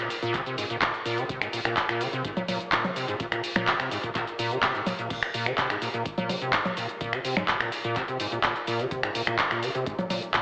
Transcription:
0.10 open hi-hat, shaker
0.22 A#2, closed hi-hat, shaker
0.34 C#3, kick, clap, closed hi-hat, shaker
0.46 C3, closed hi-hat, shaker
0.58 G#2, open hi-hat, shaker
0.70 A#2, closed hi-hat, shaker
0.82 A#2, kick, clap, closed hi-hat, shaker
0.94 closed hi-hat, shaker
1.06 A#2, open hi-hat, shaker
1.18 C#3, closed hi-hat, shaker
1.29 C3, kick, closed hi-hat, shaker
1.42 G#2, finger snap, closed hi-hat, shaker
1.53 A#2, open hi-hat, shaker
1.65 A#2, finger snap, shaker
1.77 kick, clap, closed hi-hat, shaker
1.89 A#2, finger snap, closed hi-hat, shaker
2.01 C#3, open hi-hat, shaker
2.13 C3, closed hi-hat, shaker
2.25 G#2, kick, closed hi-hat, shaker
2.37 A#2, closed hi-hat, low conga, shaker
2.48 A#2, open hi-hat, low conga, shaker
2.61 closed hi-hat, shaker
2.72 A#2, kick, clap, closed hi-hat, shaker
2.84 C#3, closed hi-hat, low conga, shaker
2.96 C3, open hi-hat, shaker
3.08 G#2, closed hi-hat, shaker
3.20 A#2, kick, closed hi-hat, shaker
3.32 A#2, finger snap, closed hi-hat, shaker
3.44 open hi-hat, shaker
3.56 A#2, finger snap, low conga, shaker
3.67 C#3, kick, clap, closed hi-hat, shaker
3.80 C3, finger snap, closed hi-hat, shaker
3.91 G#2, open hi-hat, shaker
4.03 A#2, kick, closed hi-hat, shaker
4.15 A#2, kick, clap, closed hi-hat, shaker
4.27 closed hi-hat, shaker
4.39 A#2, open hi-hat, shaker
4.51 C#3, closed hi-hat, shaker
4.63 C3, kick, clap, closed hi-hat, shaker
4.75 G#2, closed hi-hat, shaker
4.86 A#2, open hi-hat, low conga, shaker
4.99 A#2, closed hi-hat, shaker
5.10 A#2, kick, closed hi-hat, crash, shaker
5.23 finger snap, closed hi-hat, shaker
5.34 A#2, open hi-hat, shaker
5.46 C#3, finger snap, closed hi-hat, shaker
5.58 C3, kick, clap, closed hi-hat, shaker
5.70 G#2, finger snap, closed hi-hat, shaker
5.82 A#2, open hi-hat, shaker
5.94 A#2, closed hi-hat, shaker
6.06 kick, closed hi-hat, shaker
6.18 A#2, closed hi-hat, low conga, shaker
6.29 C#3, open hi-hat, low conga, shaker
6.42 C3, closed hi-hat, shaker
6.53 G#2, kick, clap, closed hi-hat, shaker
6.65 A#2, closed hi-hat, low conga, shaker
6.77 A#2, open hi-hat, shaker
6.89 closed hi-hat, shaker
7.01 A#2, kick, closed hi-hat, shaker
7.13 C#3, finger snap, closed hi-hat, shaker
7.25 C3, open hi-hat, shaker
7.37 G#2, finger snap, low conga, shaker
7.48 A#2, kick, clap, closed hi-hat, shaker
7.60 A#2, finger snap, closed hi-hat, shaker
7.72 open hi-hat, shaker
7.84 A#2, closed hi-hat, shaker
7.96 C#3, kick, clap, closed hi-hat, shaker
8.08 C3, closed hi-hat, shaker
8.20 G#2, open hi-hat, shaker
8.32 A#2, closed hi-hat, shaker
8.43 A#2, kick, clap, closed hi-hat, shaker
8.56 closed hi-hat, shaker
8.67 A#2, open hi-hat, shaker
8.80 C#3, closed hi-hat, shaker
8.91 C3, kick, closed hi-hat, shaker
9.03 G#2, finger snap, closed hi-hat, shaker
9.15 A#2, open hi-hat, shaker
9.27 A#2, finger snap, shaker
9.39 kick, clap, closed hi-hat, shaker
9.51 A#2, finger snap, closed hi-hat, shaker
9.63 C#3, open hi-hat, shaker
9.75 C3, closed hi-hat, shaker
9.86 G#2, kick, closed hi-hat, shaker
9.99 A#2, closed hi-hat, low conga, shaker
10.10 A#2, open hi-hat, low conga, shaker
10.22 closed hi-hat, shaker
10.34 A#2, kick, clap, closed hi-hat, shaker

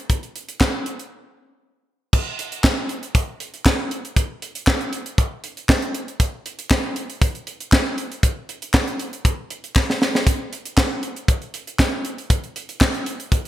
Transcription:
0.10 kick, closed hi-hat
0.23 closed hi-hat
0.36 closed hi-hat
0.49 closed hi-hat
0.60 kick, snare, clap
0.86 closed hi-hat
0.99 closed hi-hat
2.13 kick, crash
2.39 closed hi-hat
2.52 closed hi-hat
2.64 kick, snare, clap
2.89 closed hi-hat
3.03 closed hi-hat
3.15 kick, closed hi-hat
3.40 closed hi-hat
3.54 closed hi-hat
3.65 kick, snare, clap
3.91 closed hi-hat
4.05 closed hi-hat
4.16 kick, closed hi-hat
4.42 closed hi-hat
4.55 closed hi-hat
4.67 kick, snare, clap
4.81 closed hi-hat
4.93 closed hi-hat
5.06 closed hi-hat
5.18 kick, closed hi-hat
5.44 closed hi-hat
5.57 closed hi-hat
5.69 kick, snare, clap
5.82 closed hi-hat
5.94 closed hi-hat
6.08 closed hi-hat
6.20 kick, closed hi-hat
6.46 closed hi-hat
6.59 closed hi-hat
6.70 kick, snare, clap
6.96 closed hi-hat
7.10 closed hi-hat
7.22 kick, closed hi-hat
7.35 closed hi-hat
7.47 closed hi-hat
7.60 closed hi-hat
7.72 kick, snare, clap
7.98 closed hi-hat
8.12 closed hi-hat
8.23 kick, closed hi-hat
8.49 closed hi-hat
8.62 closed hi-hat
8.74 kick, snare, clap
8.88 closed hi-hat
8.99 closed hi-hat
9.13 closed hi-hat
9.25 kick, closed hi-hat
9.50 closed hi-hat
9.64 closed hi-hat
9.76 kick, snare, clap
9.90 snare
10.02 snare
10.15 snare
10.27 kick, closed hi-hat
10.53 closed hi-hat
10.65 closed hi-hat
10.77 kick, snare, clap
11.03 closed hi-hat
11.16 closed hi-hat
11.28 kick, closed hi-hat
11.42 closed hi-hat
11.54 closed hi-hat
11.67 closed hi-hat
11.79 kick, snare, clap
12.05 closed hi-hat
12.18 closed hi-hat
12.30 kick, closed hi-hat
12.44 closed hi-hat
12.56 closed hi-hat
12.69 closed hi-hat
12.81 kick, snare, clap
12.94 closed hi-hat
13.06 closed hi-hat
13.20 closed hi-hat
13.32 kick, closed hi-hat

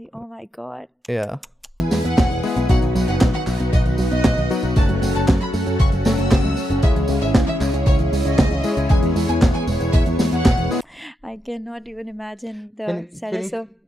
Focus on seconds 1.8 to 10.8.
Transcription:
Already playing: G#3 B3 E4 G#4 B4 G#5
1.91 E2 G#3, snare, open hi-hat, tambourine
2.05 E2 B3 F#5, closed hi-hat, tambourine
2.17 E1 B2, kick, snare, clap, closed hi-hat, tambourine
2.30 E1 E3, closed hi-hat, tambourine
2.43 G#3 B3 E4 G#4, open hi-hat, tambourine
2.56 B1 B3, closed hi-hat, tambourine
2.69 B1 B2 F#3 B3 D#4 F#4 F#5, kick, closed hi-hat, tambourine
2.82 B1 D#3, closed hi-hat, tambourine
2.95 B1 F#3, open hi-hat, tambourine
3.08 F#1 B3 F#5, closed hi-hat, tambourine
3.21 B1 B2, kick, snare, clap, closed hi-hat, tambourine
3.34 D#3 F#5, closed hi-hat, tambourine
3.47 B1 F#3, clap, open hi-hat, tambourine
3.60 B1 B3, closed hi-hat, tambourine
3.73 B1 B2 D#5, kick, closed hi-hat, tambourine
3.86 B1 D#3, closed hi-hat, tambourine
3.98 B1 F#3, open hi-hat, tambourine
4.11 B1 B3 D#5, closed hi-hat, tambourine
4.24 B1 B2, kick, snare, clap, closed hi-hat, tambourine
4.37 B1 D#3, closed hi-hat, tambourine
4.50 F#3 B3 D#4 F#4, open hi-hat, tambourine
4.63 B1 B3, closed hi-hat, tambourine
4.76 F#1 C#3 F#3 A3 C#4 F#4 A4 A5, kick, closed hi-hat, tambourine
4.89 F#1 F#3, closed hi-hat, tambourine
5.02 F#1 A3, open hi-hat, tambourine
5.15 F#1 C#4 A5, closed hi-hat, tambourine
5.28 F#2 C#3, kick, snare, clap, closed hi-hat, tambourine
5.41 F#3 B5, closed hi-hat, tambourine
5.54 F#2 A3, open hi-hat, tambourine
5.66 F#2 C#4, closed hi-hat, tambourine
5.80 F#1 C#3 C#6, kick, closed hi-hat, tambourine
5.92 F#1 F#3, closed hi-hat, tambourine
6.05 F#1 F#3 A3 C#4 A4, snare, open hi-hat, tambourine
6.18 F#1 C#4 E6, closed hi-hat, tambourine
6.31 F#1 C#3, kick, snare, clap, closed hi-hat, tambourine
6.44 C#2 F#3, closed hi-hat, tambourine
6.57 A3, open hi-hat, tambourine
6.70 F#1 C#4, closed hi-hat, tambourine
6.82 C#2 C#3 G#3 C#4 E4 G#4 C#5 E5, kick, closed hi-hat, tambourine
6.96 C#2 E3, closed hi-hat, tambourine
7.08 C#2 G#3, open hi-hat, tambourine
7.22 G#1 C#4 E5, closed hi-hat, tambourine
7.34 C#2 C#3, kick, snare, clap, closed hi-hat, tambourine
7.48 E3 E5, closed hi-hat, tambourine
7.60 C#2 G#3, clap, open hi-hat, tambourine
7.73 C#2 C#4, closed hi-hat, tambourine
7.86 C#2 C#3 C#5, kick, closed hi-hat, tambourine
7.99 C#2 E3, closed hi-hat, tambourine
8.12 C#2 G#3, open hi-hat, tambourine
8.25 C#2 C#4 D#5, closed hi-hat, tambourine
8.38 C#2 C#3, kick, snare, clap, closed hi-hat, tambourine
8.51 C#2 E3, closed hi-hat, tambourine
8.64 G#3 C#4 E4 G#4, open hi-hat, tambourine
8.77 C#2 C#4, closed hi-hat, tambourine
8.89 E2 B2 G#3 B3 E4 G#4 G#5, kick, closed hi-hat, tambourine
9.03 E2 E3, closed hi-hat, tambourine
9.16 E2 G#3, open hi-hat, tambourine
9.28 E2 B3 G#5, closed hi-hat, tambourine
9.42 E1 B2, kick, snare, clap, closed hi-hat, tambourine
9.54 E3 G#5, closed hi-hat, tambourine
9.67 E1 G#3, open hi-hat, tambourine
9.80 E1 B3, closed hi-hat, tambourine
9.93 E2 B2 E5, kick, closed hi-hat, tambourine
10.06 E2 E3, closed hi-hat, tambourine
10.19 E2 G#3, snare, open hi-hat, tambourine
10.32 E2 B3 F#5, closed hi-hat, tambourine
10.45 E1 B2, kick, snare, clap, closed hi-hat, tambourine
10.57 E1 E3, closed hi-hat, tambourine
10.71 G#3 B3 E4 G#4, open hi-hat, tambourine

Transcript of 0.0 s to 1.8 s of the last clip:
oh my god. Yeah.